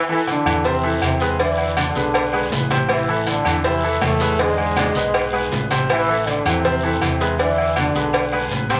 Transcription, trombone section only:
0.10 E3 E4
0.30 D3 D4
0.66 C3 C4
1.03 C3 C4
1.40 E3 E4
1.78 D3 D4
2.90 E3 E4
3.28 D3 D4
3.65 E3 E4
4.03 A2 A3
4.40 G#2 G#3
5.90 E3 E4
6.27 D3 D4
6.46 C3 C4
7.02 C3 C4
7.39 E3 E4
7.77 D3 D4

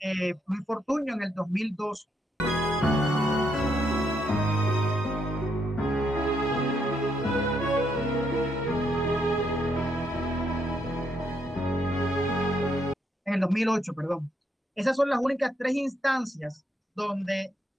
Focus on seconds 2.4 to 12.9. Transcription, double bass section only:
Already playing: E1
2.82 D2
3.55 D2
4.29 G#1
5.05 G#1
5.78 C#2
6.52 C#2
7.24 C#2
7.95 C#2
8.67 E1
9.39 E1
10.10 E1
10.81 E1
11.53 F#1
12.25 F#1

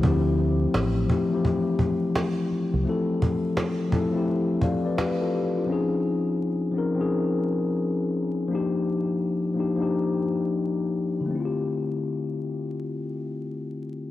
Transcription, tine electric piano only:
0.01 F3 A3 C4
0.06 E4 G4
1.07 F3 A3 C4
1.12 E4 G4
1.28 E3 A3 C4
1.33 F3 E4 G4
2.83 F3 A3 C4
2.88 E4 A4
3.88 F3 A3 C4
3.93 E4 A4
4.11 F3 A3 C4
4.16 E4 G4
4.63 D5 F5
4.86 B4 D5
4.98 G4 B4
5.21 F4 A4
5.34 E4 G4
5.57 D4 F4
5.66 F3 C4 C#4
5.71 D#4 G#4
6.72 F3 C4 C#4
6.77 D#4 A#4
6.94 F3 C4 C#4
6.99 D#4 G#4
8.48 F3 A#3 D4
8.53 D#4 G4
9.54 F3 A#3 D4
9.59 D#4 G4
9.75 F3 A#3 D4
9.80 D#4 G4
11.21 D3
11.26 A3
11.31 C4
11.35 E4
11.40 F4
11.45 G4

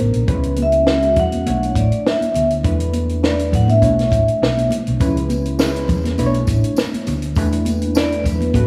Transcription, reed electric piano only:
Already playing: F3 D4 D#4 A#4
0.28 G#3 C#4 E4 B4
0.87 G#3 C#4 E4 F#4
1.46 A3 D4 E4 C#5
2.64 A3 D4 E4 B4
3.23 A3 D4 E4 B4
3.81 A3 D4 E4 C#5
5.00 G#3 C#4 E4 B4
5.59 G#3 C#4 E4 B4
6.18 A3 D4 E4 B4
6.26 C#5
7.37 A3 D4 E4 B4
7.96 A3 D4 E4 B4
8.55 A3 C#4 F#4 B4

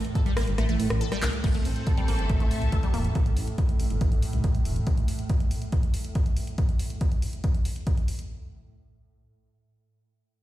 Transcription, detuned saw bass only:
0.37 A1
0.48 G1
0.58 A1
0.69 A1
0.80 A2
0.90 A1
1.23 C2
1.44 A1
1.65 A1
2.08 A1
2.19 G1
2.30 A1
2.40 A1
2.62 C2
2.94 E1
3.15 A1
3.37 A1
3.80 A1
3.91 G1
4.01 A1
4.12 A1
4.33 C2
4.65 E1

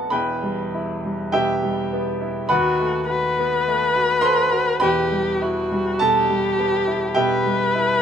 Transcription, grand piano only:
Already playing: A3 B3 C4 F#4 A4 D#5 F#5 A5
0.10 E1 E2 B4 G5 B5
0.43 G3
0.75 E4
1.04 G3
1.32 B2 G4 E5 G5
1.63 G3
1.93 B3
2.21 E4
2.49 D#2 B4 F#5 B5
2.80 A3
3.10 F#4
3.39 B3
3.68 A3
3.96 F#4
4.21 A4 C5 C6
4.52 F#4
4.80 E1 E2 B4 G5 B5
5.12 G3
5.42 E4
5.72 G3
5.99 B2 A4 A5
6.30 G3
6.59 B3
6.87 E4
7.14 B2 G4 E5 G5
7.46 G3
7.75 E4

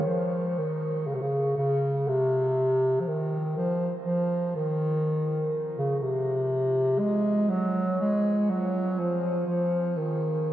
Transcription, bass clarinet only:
0.06 F3
0.58 D#3
1.07 C#3
1.14 C3
1.22 C#3
1.57 C#3
2.08 C3
3.00 F3
3.07 D#3
3.57 F3
4.06 F3
4.56 D#3
5.78 C#3
5.98 C3 C#3
6.99 G#3
7.49 F#3
8.00 G#3
8.50 F#3
8.98 F3
9.46 F3
9.96 D#3

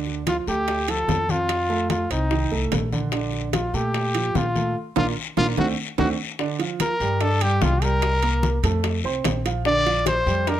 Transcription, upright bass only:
Already playing: D2
0.47 D2
1.08 F2
2.10 C2
2.51 C2
2.72 A#1
3.74 A#2
4.35 A#2
4.96 A#1
5.37 A#1
5.57 D2
5.98 D2
7.00 G2
7.61 C2
8.63 F2
9.04 C2
9.24 A#1
10.26 F2

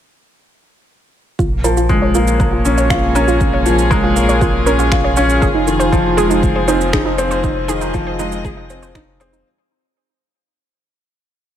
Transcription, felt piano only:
1.64 F3
1.89 G#3
2.15 A#3
2.65 C#4
2.90 F4
3.15 C#4
3.66 F3
3.91 G#3
4.16 A#3
4.66 C#4
4.92 F4
5.17 C#4
5.67 D#3
5.92 F3
6.18 G#3
6.68 C4
6.93 D#4
7.18 C4
7.69 D#3
7.94 F3
8.19 G#3
8.70 C4
8.96 D#4
9.21 C4

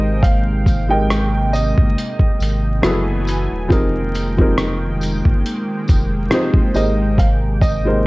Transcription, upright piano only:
Already playing: D#5
0.23 F5
0.90 G5
1.53 D#5
6.76 D#5
7.19 F5
7.61 D#5
7.87 C5

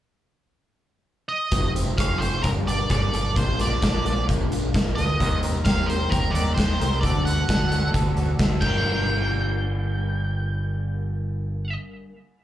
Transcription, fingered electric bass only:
1.52 F1
1.99 F1
2.44 G1
2.67 G1
2.90 G1
3.14 G1
3.37 A#1
3.83 A#1
4.29 A#1
4.52 A#1
4.75 A#1
4.98 D2
5.21 D#2
5.66 D#2
6.12 D#2
6.34 D#2
6.58 D#2
6.80 C2
7.03 D2
7.49 D2
7.94 D2
8.17 D2
8.39 D2
8.62 G1

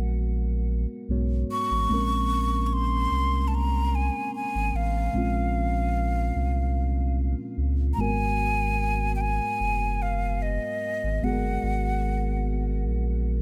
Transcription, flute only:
1.51 C#6
2.66 C#6
2.73 C6
3.48 A5
3.54 A#5
3.95 G#5
4.35 G#5
4.76 F5
7.94 A#5
8.00 G#5
9.16 G5
9.21 G#5
10.02 F5
10.42 D#5
11.24 F#5

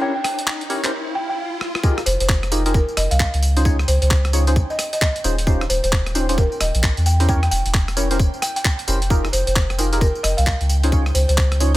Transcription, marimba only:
0.01 G5
0.15 G5
0.24 G5
1.15 G5
1.29 G5
2.06 C5
2.20 C5
2.74 A#4
2.97 D#5
3.11 F5
3.88 C5
4.02 C5
4.70 D#5
4.93 D#5
5.02 D#5
5.70 C5
5.84 C5
6.38 A#4
6.61 D#5
7.06 G5
7.29 G5
7.43 G5
7.51 G5
8.42 G5
8.56 G5
9.33 C5
9.47 C5
10.01 A#4
10.23 D#5
10.37 F5
11.15 C5
11.28 C5

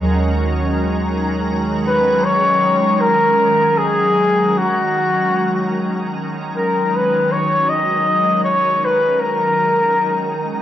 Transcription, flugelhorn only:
1.87 B4
2.24 C#5
3.00 A#4
3.78 G#4
4.57 F#4
6.57 A#4
6.96 B4
7.32 C#5
7.69 D#5
8.44 C#5
8.85 B4
9.20 A#4

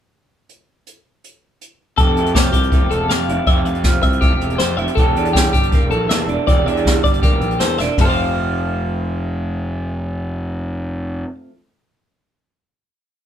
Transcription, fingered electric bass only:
1.99 F1
2.17 F2
2.54 C2
2.82 F1
2.92 E1
3.11 F2
3.29 F1
3.47 F1
3.65 F2
4.03 C2
4.31 F1
4.40 E1
4.60 F2
4.78 F1
4.97 E1
5.16 E2
5.54 G1
5.80 E1
5.90 A#1
6.09 E2
6.27 E1
6.48 E1
6.65 E2
7.04 G1
7.31 E1
7.41 A#1
7.61 E2
7.80 E1
7.98 F1

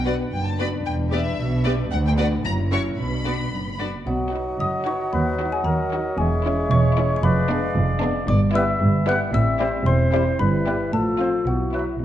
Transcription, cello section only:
Already playing: B2
0.32 F#2
0.85 E2
1.38 B2
1.91 D2
2.44 F#2
2.98 B2
3.52 F#2
3.66 G2
3.80 F#2
4.07 B2
4.60 F#2
5.13 D#2
5.66 D#2
6.18 E2
6.71 E2
7.23 F2
7.76 F2
8.28 G2
8.80 G2
9.33 A2
9.86 E2
10.40 G2
10.93 A2
11.48 B2

